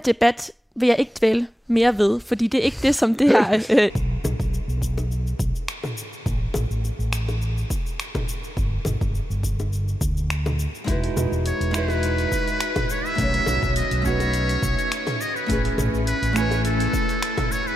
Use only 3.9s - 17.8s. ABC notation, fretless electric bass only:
X:1
M:4/4
L:1/16
Q:"Swing 16ths" 1/4=104
K:E
V:1 name="Fretless electric bass" clef=bass
B,,, z B,,, B,,, z B,,,4 z B,,, z4 z | A,,, z A,,, A,,, z A,,,4 z6 z | =G,,, z G,,, G,,, z G,,,4 z =D,,4 z2 | E,,, z E,,, E,,, z E,,,4 z6 z |
B,,, z B,,, B,,, z B,,,4 z B,,, z4 z | A,,, z A,,, A,,, z A,,,4 z6 z |]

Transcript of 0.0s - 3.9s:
debat vil jeg ikke dvæle mere ved, fordi det er ikke det, som det her øh,